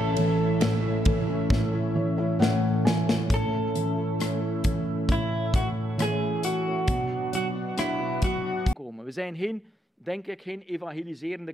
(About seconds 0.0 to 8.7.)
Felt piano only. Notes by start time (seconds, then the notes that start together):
Already playing: A1 A2
0.17 E3
0.61 A2
1.06 E3
1.50 A2
1.96 E3 C#5
2.18 E5
2.39 A2 F#5
2.85 E3 G#5
3.30 A2
3.75 E3
4.19 C#4
4.64 E3
5.09 A2
5.98 E3
6.87 B2
7.33 F#3
7.77 D4
8.22 F#3
8.67 B2